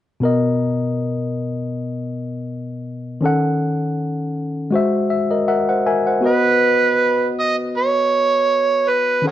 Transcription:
0.20 B2 B3 A#4
0.25 D#5
3.21 D#3 C#4 A4
3.26 F#5
4.71 G#3 F#4 C5
4.76 E5
5.10 E5
5.31 A#4 D#5
5.48 A#4 E5 F#5
5.69 C5 F#5
5.87 A#4 E5 G#5
6.07 C5 F#5
6.21 B3 F#4 B4
6.26 B4 D#5
7.39 D#5
7.77 C#5
8.90 B4
9.22 D#3 C#4 A4
9.27 G#4 A#4 C#5 F#5

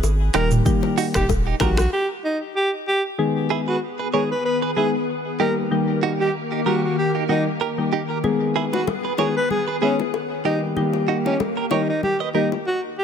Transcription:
0.03 G#1, high bongo, shaker
0.34 D#1 D#3 G3 A#3 D#4 G4 A#4, finger snap, cross-stick, shaker
0.51 mid tom, shaker
0.65 D#3 G3 A#3 G4, kick, low conga, shaker
0.83 low bongo
0.98 D#4 F#4, open hi-hat, shaker
1.14 D#1 D#4 G4, finger snap, kick, cross-stick, shaker
1.29 kick, high bongo, low conga, shaker
1.47 D#4 G4
1.60 A#1 D#3 G3 A#3 F#4 G4 A#4, finger snap, kick, cross-stick, low bongo, shaker
1.77 F#4, finger snap, cross-stick, high bongo, shaker
1.93 G4
2.24 D#4
2.56 G4
2.87 G4
3.18 D#3 G#3 B3 G#4 B4
3.50 E4 G#4
3.68 F#4 G#4 B4
3.99 G#4 B4
4.13 D#3 G#3 B3 G#4 A#4 C#5
4.31 B4
4.45 B4
4.62 G#4 B4
4.76 D#3 G#3 B3 E4 G#4
5.39 D#3 G3 A#3 D#4 G4 A#4
5.71 D#3 G3 A#3 G4
6.03 D#4 F#4
6.20 D#4 G4
6.52 D#4 G4
6.66 D#3 G3 A#3 F#4 G4 A#4
6.84 F#4
6.98 G4
7.15 D#4 G4
7.29 D#3 G3 A#3 D#4 F#4 G4
7.61 G4 A#4
7.78 D#3 G3 A#3 G4
7.93 D#4 G4
8.10 G4 A#4
8.24 D#3 G#3 B3 G#4 B4, low conga
8.56 E4 G#4
8.73 F#4 G#4 B4, low bongo
8.87 high bongo, low conga
9.05 G#4 B4
9.18 D#3 G#3 B3 G#4 A#4 C#5, low bongo
9.37 B4
9.50 G#4, low conga
9.68 G#4 B4
9.82 D#3 G#3 B3 C#4 E4 G#4
10.00 low bongo
10.14 high bongo
10.45 D#3 G3 A#3 D#4 G4 A#4
10.76 D#3 G3 A#3 G4, low conga
10.93 low bongo
11.08 D#4 F#4
11.26 C#4 D#4 G4, low bongo
11.40 high bongo, low conga
11.57 G4 A#4
11.71 D#3 G3 A#3 D#4 G4 A#4 C#5, low bongo
11.89 D#4
12.03 G4, low conga
12.20 B4 D#5
12.34 D#3 G3 A#3 D#4 G4 A#4
12.52 low bongo
12.67 F#4
12.98 G4

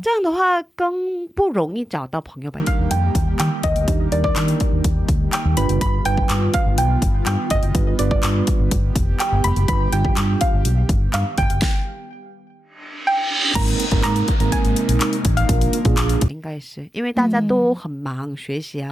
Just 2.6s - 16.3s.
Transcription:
Already playing: D#3 G3 A#3 D4 D#4 G4 A#4
2.66 F5, kick, closed hi-hat
2.79 D#2
2.91 F2 G5, closed hi-hat
3.15 D#2, kick, closed hi-hat
3.39 D#3 G5, clap, closed hi-hat
3.63 D#2 D#5, kick, closed hi-hat
3.76 D2, closed hi-hat
3.88 D#2 G3 D4 D#4 G4, kick, closed hi-hat
4.12 D#2 G3 D4 D#4 A#4 D5, closed hi-hat
4.24 D5, kick
4.36 D#3, clap, closed hi-hat
4.48 closed hi-hat
4.60 kick, closed hi-hat
4.72 D#2
4.84 D#2, kick, closed hi-hat
5.08 D2, kick, closed hi-hat
5.33 G5, clap, closed hi-hat
5.45 D#2
5.57 G1 G3 B3 D4 F4 B4 B5, closed hi-hat
5.69 F#1, closed hi-hat
5.81 G1 B5, kick, closed hi-hat
6.05 G1 G3 D4 F4 B4 G5, closed hi-hat
6.17 kick
6.29 G2, clap, closed hi-hat
6.54 F5, kick, closed hi-hat
6.66 G1
6.78 B1 G5, closed hi-hat
7.02 G1, kick, closed hi-hat
7.26 G2 G5, clap, closed hi-hat
7.50 G1 D#5, kick, closed hi-hat
7.63 F#1, closed hi-hat
7.75 G1 G3 D4 F4 B4, kick, closed hi-hat
7.99 G1 G3 D4 F4 B4 D5, closed hi-hat
8.11 D5, kick
8.23 G2, clap, closed hi-hat
8.47 G4, kick, closed hi-hat
8.59 G1
8.71 G1, kick, closed hi-hat
8.95 F1, kick, closed hi-hat
9.20 G5, clap, closed hi-hat
9.32 G1
9.44 F1 B5, closed hi-hat
9.56 F#1, closed hi-hat
9.68 G3 D4 F4 B4 B5, kick, closed hi-hat
9.92 G1 G3 D4 F4 G4 G5, closed hi-hat
10.05 kick
10.17 G2, clap, closed hi-hat
10.41 F5, kick, closed hi-hat
10.53 G1
10.65 B1, closed hi-hat
10.89 G1, kick, closed hi-hat
11.13 G2 F5, clap, closed hi-hat
11.38 G1 G5, kick, closed hi-hat
11.50 F#1, closed hi-hat
11.62 kick, snare
12.59 reverse cymbal
13.07 G5
13.55 G#1 C3 G#3 A#3 C4 D#4 A#4 A#5, kick, closed hi-hat, crash, downlifter
13.68 closed hi-hat
13.80 closed hi-hat
13.91 G#1 G#3 A#3 C4 D#4 A#4, kick, closed hi-hat
14.04 G#2 A#5, clap, closed hi-hat
14.16 closed hi-hat
14.28 kick, closed hi-hat
14.40 G#1 G#3 A#3 C4 D#4 A#4, closed hi-hat
14.52 G#5, kick, closed hi-hat
14.64 G#1, closed hi-hat
14.76 closed hi-hat
14.89 A#1, closed hi-hat
15.00 clap, closed hi-hat
15.13 closed hi-hat
15.25 A1, kick, closed hi-hat
15.37 F5, closed hi-hat
15.49 A#1 D3 F3 D4 F4 A#4, kick, closed hi-hat
15.61 closed hi-hat
15.73 closed hi-hat
15.85 A#2 D4 F4 G#4, kick, closed hi-hat
15.97 A#1, clap, closed hi-hat
16.09 closed hi-hat
16.21 A#1, kick, closed hi-hat

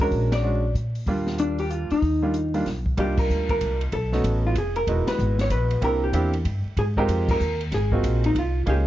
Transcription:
0.00 G#3 C#4 D4 F#4 A#4, open hi-hat
0.11 A#1, kick, open hi-hat
0.32 D5, snare, ride
0.43 G#3 C#4 D4 F#4
0.75 A#2, closed hi-hat
0.95 open hi-hat
1.06 D#2 G3 A#3 D4 F4, kick, open hi-hat
1.27 snare
1.38 D4, closed hi-hat
1.58 G4, open hi-hat
1.70 F4, closed hi-hat
1.90 D#4, muted upright bass stroke, open hi-hat
2.02 D#2, kick, open hi-hat
2.22 G3 A#3 D4 F4
2.34 closed hi-hat
2.54 G3 A#3 D4 F4, open hi-hat
2.66 B1, snare, open hi-hat
2.86 kick
2.97 C2 G3 A#3 D4 D#4 F4 G4, kick, ride
3.17 A#4, kick, crash
3.29 D2, hi-hat pedal
3.49 A#4, kick, ride
3.61 C2, kick, hi-hat pedal, ride
3.81 ride
3.92 B1 A4, kick, ride
4.12 A3 B3 C#4 D#4 F#4, snare
4.24 A1, kick, hi-hat pedal, ride
4.47 F4
4.55 F1 G#4, kick, hi-hat pedal, ride
4.76 A#4, ride
4.87 E1 G#3 B3 D#4 E4 F#4, kick, ride
5.07 B4, snare, ride
5.19 G#1, hi-hat pedal
5.39 C#5, snare, ride
5.50 A#1 B4, kick, hi-hat pedal, ride
5.71 ride
5.81 C2 A#3 C4 D4 E4 G4 A#4, kick, ride
6.04 G4
6.13 E2 A#3 C4 D4 E4 G4, kick, hi-hat pedal, ride
6.33 ride
6.45 G2, kick, ride
6.65 muted upright bass stroke
6.77 G#2 G#4, kick, ride
6.97 G#3 C4 D#4 F4 G4 A#4, kick
7.08 F2, kick, hi-hat pedal, ride
7.28 A#4, kick, crash
7.40 D#2, hi-hat pedal
7.61 ride
7.72 G#1 G#4, kick, snare, ride
7.92 A#3 C4 D#4 F4 F#4, kick
8.03 A#1, kick, hi-hat pedal, ride
8.24 D#4, ride
8.35 C2 F4, kick, ride
8.66 C#2 A#3 C#4 D#4 F4 G4 G#4, kick, ride

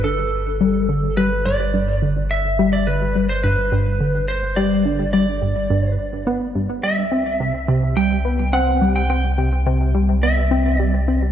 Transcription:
Already playing: G1
0.04 D3 A4
0.61 G3
0.89 D3
1.17 G3 B4
1.46 G2 D5
1.74 G2
2.02 D3
2.31 E5
2.59 G3
2.73 D5
2.87 D3 B4
3.16 G3
3.29 C5
3.43 G2 B4
3.72 G2
4.00 D3
4.28 C5
4.56 G3 D5
4.85 D3
5.13 G3 D5
5.42 G2
5.70 G2
6.27 B3
6.55 G2
6.83 C2 G3 E5
7.12 C4
7.40 C3
7.68 C3
7.97 G3 G5
8.25 B3
8.53 C4 F#5
8.81 G3
8.96 G5
9.10 C4 G5
9.38 C3
9.66 C3
9.95 G3
10.23 B3 E5
10.51 C4
10.80 G3 D5
11.08 C4

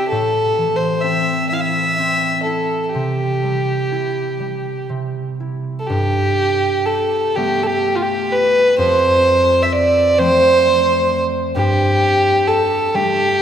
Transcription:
Already playing: C3 G3 C4 E4
0.08 A2 A4
0.58 E3
0.76 C5
1.01 C4 E5
1.49 E4 E5
1.53 F5
1.61 E5
1.99 C4
2.43 E4 A4
2.83 A4
2.90 G4
2.95 C3
3.43 G3
3.92 E4
4.40 G3
4.89 C3
5.40 E4
5.79 A4
5.87 G2 G4
6.86 A4
7.35 G3 A3 B3 G4
7.63 A4
7.67 G4
7.96 F4
8.02 G4
8.33 B4
8.78 F2 C5
9.63 E5
9.73 D5
10.18 F3 A3 C4 C5
11.56 G2 G4
12.47 A4
12.94 G3 A3 D4 G4

